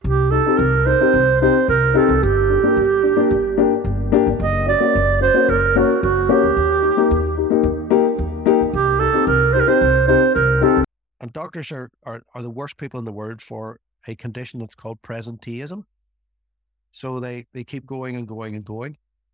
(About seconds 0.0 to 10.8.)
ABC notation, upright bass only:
X:1
M:4/4
L:1/16
Q:1/4=111
K:none
V:1 name="Upright bass" clef=bass
C,,4 C,,4 C,,4 C,,3 C,, | G,,,4 G,,,4 G,,,4 G,,,3 G,,, | ^F,,,4 F,,,4 F,,,4 F,,,3 D,, | _E,,4 E,,4 E,,4 E,,3 E,, |
C,,4 C,,4 C,,4 C,,3 C,, |]